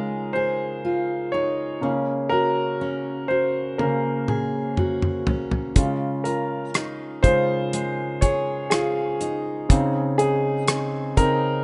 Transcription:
Already playing: C#3 G#3 D#4 F4 G#4 A#4
0.33 G#4 C5
0.85 F4
1.32 D#4 C#5
1.81 C#3 A#3 C#4
2.29 F#4 A#4
2.81 C#4
3.28 F#4 C5
3.78 C#3 A#3 C#4 A#4, high tom
4.28 G#4, mid tom
4.77 F#4, mid tom
5.02 mid tom
5.27 C#4, floor tom
5.51 floor tom
5.75 C#3 G#3 F4, kick, closed hi-hat
6.24 F4 A#4, closed hi-hat
6.74 D#4, cross-stick, closed hi-hat
7.23 C#3 G#3 F4 C5, kick, closed hi-hat
7.73 G#3, closed hi-hat
8.21 G#4 C#5, kick, closed hi-hat
8.70 F4 G#4, cross-stick, closed hi-hat
9.21 D#4, closed hi-hat
9.69 C#3 C4 D#4, kick, closed hi-hat
10.18 D#4 G#4, closed hi-hat
10.68 C4, cross-stick, closed hi-hat
11.17 C#3 C4 D#4 A#4, kick, closed hi-hat

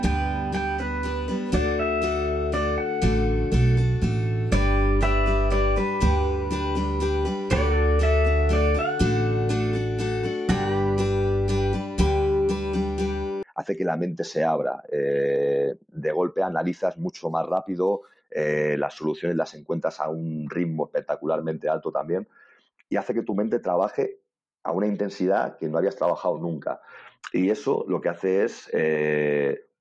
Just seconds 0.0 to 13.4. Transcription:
0.03 D2 G2 D3 G3 B3 D4 B4 G5
0.52 G3 B3 D4 B4 G5
0.78 G3 B3 D4 B4
1.03 G3 B3 D4 B4
1.28 G3 B3 D4 B4
1.52 D2 D3 A3 D4 F#4 A4 D5
1.80 E5
2.02 A3 D4 F#4 A4
2.52 A3 D4 F#4 A4 D5
2.78 F#5
3.02 A1 D3 A3 D4 F#4 A4
3.52 B1 A3 D4 F#4 A4
3.77 D4 F#4 A4
4.02 A1 A3 D4 F#4 A4
4.52 G1 G2 D3 G3 D4 G4 B4 D5
5.01 G3 D4 G4 B4 D5 E5
5.26 G3 D4 G4 B4
5.50 G3 D4 G4 B4 D5
5.76 G3 D4 G4 B4
6.00 D2 G2 D3 G3 D4 G4 B4
6.51 G3 D4 G4 B4
6.75 G3 D4 G4 B4
7.00 G3 D4 G4 B4
7.25 G3 D4 G4 B4
7.50 D2 D3 A3 D4 F#4 G4 A4 B4 D5
7.55 D5
7.73 F#4
7.78 A4
7.99 A3 D4 F#4 A4
8.03 E5
8.24 D4 F#4 A4
8.49 A3 D4 F#4 A4
8.53 D5
8.74 D4 F#4 A4
8.79 F#5
8.99 A1 D3 A3 D4 F#4 A4
9.49 A3 D4 F#4 A4
9.73 D4 F#4 A4
9.99 A3 D4 F#4 A4
10.23 D4 F#4 A4
10.49 G1 G2 D3 G3 D4 F#4 G4 A4 B4 D5
10.69 G4
10.75 B4
10.98 G3 D4 G4 B4
11.48 G3 D4 G4 B4
11.73 G3 D4 G4 B4
11.98 D2 G2 D3 G3 D4 G4 B4
12.49 G3 D4 G4 B4
12.73 G3 D4 G4 B4
12.98 G3 D4 G4 B4

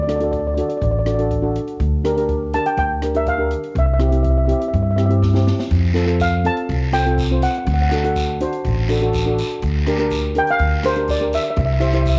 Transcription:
Already playing: D2
0.03 D5
0.07 D4 F#4 A4 D5, cross-stick, closed hi-hat
0.16 D4 D5
0.20 F#4 A4, closed hi-hat
0.24 D5
0.32 D5, kick, closed hi-hat
0.39 D5
0.47 D5
0.55 D4 F#4 A4 D5, closed hi-hat
0.61 D5
0.69 D5, closed hi-hat
0.77 D5
0.81 A1 D5, kick, closed hi-hat
0.91 D5
0.99 D5
1.06 D4 F#4 A4 D5, cross-stick, closed hi-hat
1.14 D5
1.18 D4 F#4 A4, closed hi-hat
1.31 kick, closed hi-hat
1.42 D4 F#4 A4
1.56 closed hi-hat
1.67 closed hi-hat
1.80 D2, kick, closed hi-hat
2.04 D4 G4 A#4, cross-stick, closed hi-hat
2.17 D4 G4 A#4, closed hi-hat
2.29 kick, closed hi-hat
2.53 D4 G4 A#4 A5, closed hi-hat
2.66 G5, closed hi-hat
2.77 D2 G5, kick, closed hi-hat
3.02 D4 G4 A#4, cross-stick, closed hi-hat
3.14 D4 G4 A#4 E5, closed hi-hat
3.26 F5, kick, closed hi-hat
3.38 D4 G4 A#4
3.51 closed hi-hat
3.63 closed hi-hat
3.75 C2 E5, kick, closed hi-hat
3.86 E5
3.94 E5
3.99 C4 E4 G4 E5, cross-stick, closed hi-hat
4.09 C4 E4 G4 E5, closed hi-hat
4.15 E5
4.23 E5, kick, closed hi-hat
4.30 E5
4.38 E5
4.45 C4 E4 G4 E5, closed hi-hat
4.52 E5
4.60 E5, closed hi-hat
4.68 E5
4.73 G2 E5, kick, closed hi-hat
4.82 E5
4.91 E5
4.96 C4 E4 G4 E5, cross-stick, closed hi-hat
5.06 C4 E5
5.10 E4 G4, closed hi-hat
5.22 kick, snare
5.34 C4 E4 G4, snare
5.47 snare
5.59 snare
5.71 F2, kick, closed hi-hat, long guiro
5.94 C4 F4 A4, cross-stick, closed hi-hat
6.06 C4 F4 A4, closed hi-hat
6.20 F5, kick, closed hi-hat, short guiro
6.44 C4 F4 A4 A5, closed hi-hat
6.57 closed hi-hat
6.69 C2, kick, closed hi-hat, long guiro
6.93 C4 F4 A4 G5, cross-stick, closed hi-hat, short guiro
7.06 C4 F4 A4, closed hi-hat
7.18 kick, closed hi-hat, short guiro
7.31 C4 F4 C5
7.42 F#5, closed hi-hat, short guiro
7.55 closed hi-hat
7.66 D2 F#5, kick, closed hi-hat, long guiro
7.74 F#5
7.82 F#5
7.90 D4 F#4 A4 F#5, cross-stick, closed hi-hat
7.97 F#5
8.04 D4 F#4 A4 F#5, closed hi-hat
8.16 kick, closed hi-hat, short guiro
8.41 D4 F#4 C5, closed hi-hat
8.53 closed hi-hat
8.65 A1, kick, closed hi-hat, long guiro
8.89 D4 F#4 A4, cross-stick, closed hi-hat, short guiro
9.01 D4 F#4 A4, closed hi-hat
9.13 kick, closed hi-hat, short guiro
9.26 D4 F#4 A4
9.38 closed hi-hat, short guiro
9.50 closed hi-hat
9.62 D2, kick, closed hi-hat, long guiro
9.86 D4 G4 A#4, cross-stick, closed hi-hat
9.98 D4 G4 A#4, closed hi-hat
10.10 kick, closed hi-hat, short guiro
10.35 D4 G4 A#4 G5, closed hi-hat
10.47 F5, closed hi-hat
10.59 D2, kick, closed hi-hat, long guiro
10.83 D4 G4 A#4 C5, cross-stick, closed hi-hat, short guiro
10.96 D4 G4 A#4, closed hi-hat
11.08 D5, kick, closed hi-hat, short guiro
11.21 D4 G4 A#4
11.33 E5, closed hi-hat, short guiro
11.43 E5, closed hi-hat
11.50 E5
11.56 C2 E5, kick, closed hi-hat, long guiro
11.65 E5
11.73 E5
11.80 E4 G4 C5 E5, cross-stick, closed hi-hat
11.87 E5
11.93 E4 G4 C5 E5, closed hi-hat
12.02 E5, kick, closed hi-hat
12.07 E5, short guiro

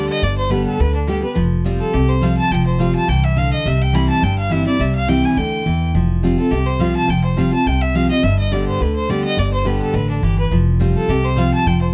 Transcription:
Already playing: D3 G3 B3 G4
0.09 D#5
0.22 G1 G2 D5
0.38 C5
0.50 D3 G3 B3 G4 B4
0.66 A4
0.80 D2 D3 B4
0.95 D4
1.07 D3 G3 B3 G4
1.22 B3 G4 B4
1.35 F1 F3
1.64 F3 G3 C4 F4
1.80 A4
1.94 C2 C3 G4
2.09 C5
2.21 F3 G3 C4 F4 F5
2.37 A5
2.51 F1 F3 G5
2.66 C5
2.79 F3 G3 C4 F4 F5
2.95 A5
3.08 C2 E3 G5
3.24 E5
3.37 D3 F5
3.52 D#5
3.66 C2 C3 E5
3.81 G5
3.93 E3 G3 C4 E4 B5
4.09 A5
4.23 G1 G2 G5
4.38 F5
4.50 E3 G3 C4 E4 E5
4.66 C4 E4 D5
4.79 C2 C3 E5
4.95 F5
5.07 E3 G3 C4 E4 G5
5.25 G#5
5.37 D2 D3 G5
5.66 E2 E3
5.94 F1 F3
6.23 F3 G3 C4 F4
6.38 C4 F4 A4
6.51 C2 C3 G4
6.66 C5
6.79 F3 G3 C4 F4 F5
6.96 A5
7.08 F1 F3 G5
7.24 C5
7.37 F3 G3 C4 F4 F5
7.52 C4 F4 A5
7.66 C2 C3 G5
7.81 E5
7.95 F3 G3 C4 F4 F5
8.10 C4 F4 D#5
8.23 G1 G2 E5
8.39 D#5
8.51 D3 G3 B3 G4 D5
8.68 C5
8.80 D2 D3 B4
8.96 C5
9.09 D3 G3 B3 G4 D5
9.24 D#5
9.37 G1 G2 D5
9.53 C5
9.65 D3 G3 B3 G4 B4
9.82 A4
9.94 A1 D3 B4
10.10 D4
10.22 G1 E3 G4
10.39 B4
10.51 F1 F3
10.80 F3 G3 C4 F4
10.96 A4
11.08 C2 C3 G4
11.24 C5
11.36 F3 G3 C4 F4 F5
11.53 A5
11.66 F1 F3 G5
11.82 C5

